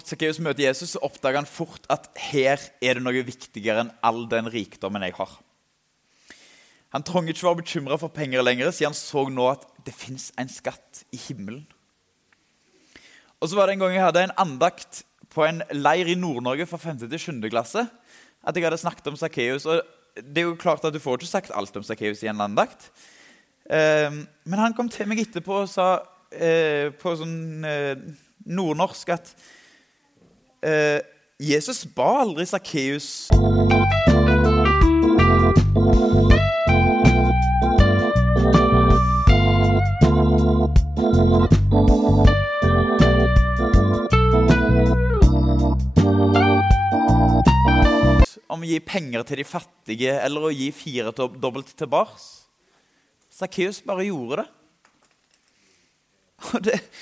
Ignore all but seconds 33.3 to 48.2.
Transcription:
33.31 G1 A3 B3 F4, kick, closed hi-hat
33.69 G5, closed hi-hat
33.90 E5, closed hi-hat
34.07 D2 A3 B3 F4 D5, snare, closed hi-hat
34.28 B4, snare
34.44 A4, closed hi-hat
34.65 G4
34.81 E4, kick, closed hi-hat
35.02 A3 B3 F4, closed hi-hat
35.18 F1 G4, closed hi-hat
35.39 closed hi-hat
35.56 G1, snare, closed hi-hat
35.75 A3 B3 F4
35.93 kick, open hi-hat
36.13 G1
36.30 E5, kick, closed hi-hat
36.66 F1 A3 B3 F4 G5, closed hi-hat
37.04 B1 G5, snare, closed hi-hat
37.25 closed hi-hat
37.42 closed hi-hat
37.62 A3 B3 F4, closed hi-hat
37.78 G2 D5, kick, closed hi-hat
37.99 muted fingered electric bass stroke, snare, closed hi-hat
38.15 B1, closed hi-hat
38.36 A3 B3 G4, snare, closed hi-hat
38.53 D5, snare, closed hi-hat
38.72 B1
38.90 kick, open hi-hat
39.27 G1 A3 B3 F4 F5, kick, closed hi-hat
39.64 closed hi-hat
39.85 closed hi-hat
40.01 D2 A3 B3 F4, snare, closed hi-hat
40.38 closed hi-hat
40.76 kick, closed hi-hat
40.96 A3 B3 F4, snare, closed hi-hat
41.13 F1, closed hi-hat
41.34 closed hi-hat
41.50 G1, snare, closed hi-hat
41.71 A3 B3 D4
41.87 kick, open hi-hat
42.09 G1
42.24 D5, kick, closed hi-hat
42.62 F1 A3 B3 G4, closed hi-hat
42.99 B1 D5, snare, closed hi-hat
43.20 closed hi-hat
43.36 kick, closed hi-hat
43.56 A3 B3 F4, closed hi-hat
43.73 G2, kick, closed hi-hat
43.94 muted fingered electric bass stroke, closed hi-hat
44.10 B1 A4, closed hi-hat
44.31 A3 B3 E4, closed hi-hat
44.48 B4, snare, closed hi-hat
44.69 B1
44.86 closed hi-hat
45.21 C2 A#3 D4 E4, kick, closed hi-hat
45.59 closed hi-hat
45.79 closed hi-hat
45.96 G2 A#3 D4 G4, snare, closed hi-hat
46.34 G5, closed hi-hat
46.71 kick, closed hi-hat
46.91 A#3 D4 E4, closed hi-hat
47.08 A#1, closed hi-hat
47.28 closed hi-hat
47.45 C2 A#5, snare, closed hi-hat
47.65 A#3 D4 E4 G5
47.82 D5, kick, open hi-hat
48.03 C2
48.20 kick, closed hi-hat

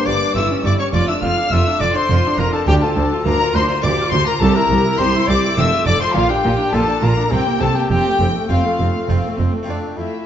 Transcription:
Already playing: A#3 D4 G4
0.06 G1 G2 A#3 D5 D6
0.22 D4
0.35 G1 G2 A3 C#4 E4 A4 E5 E6
0.50 C#4
0.64 G1 G2 E4 D5 D6
0.79 C#4 C#5 C#6
0.92 F1 F2 F4 D5 D6
1.08 D4 E5 E6
1.22 F1 F2 F4 F5 F6
1.37 D4
1.51 F1 F2 A3 D4 F4 A4 E5 E6
1.66 D4
1.80 F1 F2 F4 D5 D6
1.94 D4 C5 C6
2.10 F1 F2 A3 D4 F4 A4
2.25 D4
2.37 F1 F2 F4 A#4 A#5
2.52 D4 A4 A5
2.66 D2 D4 G4 G5
2.80 F4 A4 A5
2.96 D2 D4
3.11 F4
3.24 D2 A#3 D4 F4 A#4 A#5
3.40 F4
3.53 D2 D4 C5 C6
3.69 F4
3.82 D2 A#3 F4 G4 D5 D6
3.97 F4
4.11 D2 G4 C5 C6
4.26 F4 A#4 A#5
4.40 C2 G4 A4 A5
4.54 E4 A#4 A#5
4.69 C2 G4
4.85 E4
4.97 C2 C4 E4 G4 C5 C6
5.13 E4
5.27 C2 G4 D5 D6
5.42 E4
5.55 F1 F2 A3 C4 F4 A4 E5 E6
5.71 F4
5.85 F1 F2 A4 D5 D6
6.00 F4 C5 C6
6.14 A#1 A#2 F4 F5
6.29 D4 G4 G5
6.43 A#1 A#2 F4
6.58 D4
6.73 A#1 A#2 A#3 D4 F4 A4 A5
6.87 D4
7.02 A#1 A#2 F4 A#4 A#5
7.17 D4
7.31 C2 C3 A#3 C4 E4 G4 G5
7.46 A#3
7.60 C2 C3 C4 A4 A5
7.75 A#3 G4 G5
7.89 F1 F2 C4 G4 G5
8.05 A3
8.19 F1 F2 C4
8.34 A3
8.48 F1 F2 A3 C4 F4 F5
8.64 A3
8.79 F1 F2 C4
8.94 A3
9.08 F1 F2 A3 C4 F4
9.24 A3
9.38 F1 F2 C4
9.54 A3
9.63 A3 C4 F4
9.67 F2 A3 D4 D5 F5
9.97 F2 A3 E4 E5 F5

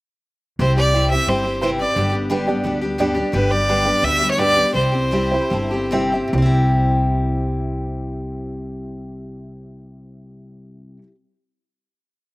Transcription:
0.59 C2 C3 G3 C4 E4 G4 C5
0.77 C4 E4 G4 D5
0.93 C3 G3 C4 E4 G4 C5
1.11 C4 E4 G4 C5 E5
1.27 G1 G3 C4 E4 G4 C5
1.44 C4 E4 G4
1.61 C3 G3 C4 E4 G4 B4 C5
1.78 C4 E4 G4 D5
1.95 G1 G2 D3 G3 B3 D4 G4
2.12 G3 B3 D4 G4
2.30 G2 D3 G3 B3 D4 G4 B4
2.47 G3 B3 D4 G4 D5
2.64 D2 G3 B3 D4 G4
2.81 G3 B3 D4 G4
2.98 G2 D3 G3 B3 D4 G4 D5
3.15 G3 B3 D4 G4
3.32 G1 G2 D3 G3 B3 D4 G4 B4
3.50 G3 B3 D4 G4 D5
3.68 G2 D3 G3 B3 D4 G4 B4
3.85 G3 B3 D4 G4 B4
4.02 D2 G3 B3 D4 G4 E5
4.19 G3 B3 D4 G4
4.31 C#5
4.37 G2 D3 G3 B3 D4 G4 B4 D5
4.55 G3 B3 D4 G4
4.72 C2 C3 G3 C4 E4 G4 C5
4.92 C4 E4 G4
5.11 C3 G3 C4 E4 G4 C5
5.31 C4 E4 G4 C5 B5
5.50 G1 G3 C4 E4 G4 A5
5.71 C4 E4 G4 G5
5.91 C3 G3 C4 E4 G4 C5 E5
6.12 C4 E4 G4 E5
6.28 C3
6.32 C2 G3 E4 G4 C5
6.38 C4
6.42 E4 G4

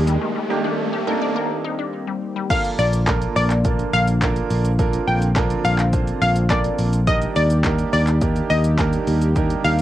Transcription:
Already playing: D#2 D#3 G3 A#3 D4 D#4 G4 D5, riser
0.07 G3, closed hi-hat, shaker
0.22 D#3 C4
0.36 G3
0.50 A#3 D4 D#4 G4
0.64 D4
0.93 G4
1.07 A#3 D4 D#4 A4 A#4
1.22 D5
1.36 A#4
1.65 D#4
1.79 D4
2.07 G3
2.36 G3
2.50 D3 F3 A#3 D4 F4 A4 A#4 F5, kick, closed hi-hat, crash, shaker
2.65 closed hi-hat, shaker
2.79 A#1 D5, open hi-hat, shaker
2.93 closed hi-hat, shaker
3.07 A#3 D4 F4 A4 A#4, kick, snare, clap, closed hi-hat, shaker
3.22 closed hi-hat, shaker
3.36 A#1 D5, open hi-hat, shaker
3.50 clap, closed hi-hat, shaker
3.64 A#3 D4 F4 A4 A#4, kick, closed hi-hat, shaker
3.79 closed hi-hat, shaker
3.93 A#1 F5, open hi-hat, shaker
4.07 closed hi-hat, shaker
4.21 A#3 D4 F4 A4 A#4, kick, snare, clap, closed hi-hat, shaker
4.36 closed hi-hat, shaker
4.50 A#1, open hi-hat, shaker
4.65 closed hi-hat, shaker
4.79 A#3 C4 D4 F4 A4 A#4, kick, closed hi-hat, shaker
4.93 closed hi-hat, shaker
5.07 A#1 G5, open hi-hat, shaker
5.22 closed hi-hat, shaker
5.36 A#3 D4 F4 A4 A#4, kick, snare, clap, closed hi-hat, shaker
5.50 closed hi-hat, shaker
5.65 A#1 F5, open hi-hat, shaker
5.79 clap, closed hi-hat, shaker
5.93 A#3 D4 F4 A4 C5, kick, closed hi-hat, shaker
6.07 closed hi-hat, shaker
6.22 A#1 F5, open hi-hat, shaker
6.36 closed hi-hat, shaker
6.50 A#3 D4 F4 A4 A#4 D5, kick, snare, clap, closed hi-hat, shaker
6.64 closed hi-hat, shaker
6.79 A#1, open hi-hat, shaker
6.93 closed hi-hat, shaker
7.07 D#3 G3 A#3 D4 D#4 G4 A#4 D5 D#5, kick, closed hi-hat, shaker
7.22 closed hi-hat, shaker
7.36 D#2 D5, open hi-hat, shaker
7.50 closed hi-hat, shaker
7.64 A#3 D4 D#4 G4 A#4, kick, snare, clap, closed hi-hat, shaker
7.79 closed hi-hat, shaker
7.93 D#2 D5, open hi-hat, shaker
8.07 clap, closed hi-hat, shaker
8.21 A#3 D4 D#4 G4 A#4, kick, closed hi-hat, shaker
8.36 closed hi-hat, shaker
8.50 D#2 D#5, open hi-hat, shaker
8.64 closed hi-hat, shaker
8.78 A#3 D4 D#4 G4 A#4, kick, snare, clap, closed hi-hat, shaker
8.93 closed hi-hat, shaker
9.07 D#2, open hi-hat, shaker
9.22 closed hi-hat, shaker
9.36 A#3 C4 D4 D#4 G4 A#4, kick, closed hi-hat, shaker
9.50 closed hi-hat, shaker
9.64 D#2 F5, open hi-hat, shaker

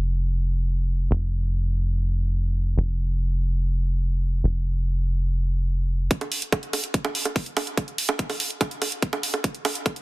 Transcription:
Already playing: F1
1.11 F1
2.77 F1
4.44 F1
6.11 kick, closed hi-hat
6.21 closed hi-hat, high bongo
6.32 open hi-hat
6.42 closed hi-hat
6.52 kick, closed hi-hat, high bongo
6.63 closed hi-hat
6.73 open hi-hat, high bongo
6.84 closed hi-hat
6.94 kick, closed hi-hat
7.05 closed hi-hat, high bongo
7.15 open hi-hat
7.25 closed hi-hat, high bongo
7.36 kick, open hi-hat
7.46 closed hi-hat
7.57 open hi-hat, high bongo
7.67 closed hi-hat
7.77 kick, closed hi-hat, high bongo
7.88 closed hi-hat
7.98 open hi-hat
8.09 closed hi-hat, high bongo
8.19 kick, closed hi-hat
8.30 open hi-hat, high bongo
8.40 open hi-hat
8.50 closed hi-hat
8.61 kick, closed hi-hat, high bongo
8.71 closed hi-hat
8.82 open hi-hat, high bongo
8.92 closed hi-hat
9.02 kick, closed hi-hat
9.13 closed hi-hat, high bongo
9.23 open hi-hat
9.34 closed hi-hat, high bongo
9.44 kick, closed hi-hat
9.55 closed hi-hat
9.65 open hi-hat, high bongo
9.75 closed hi-hat
9.86 kick, closed hi-hat, high bongo
9.96 closed hi-hat

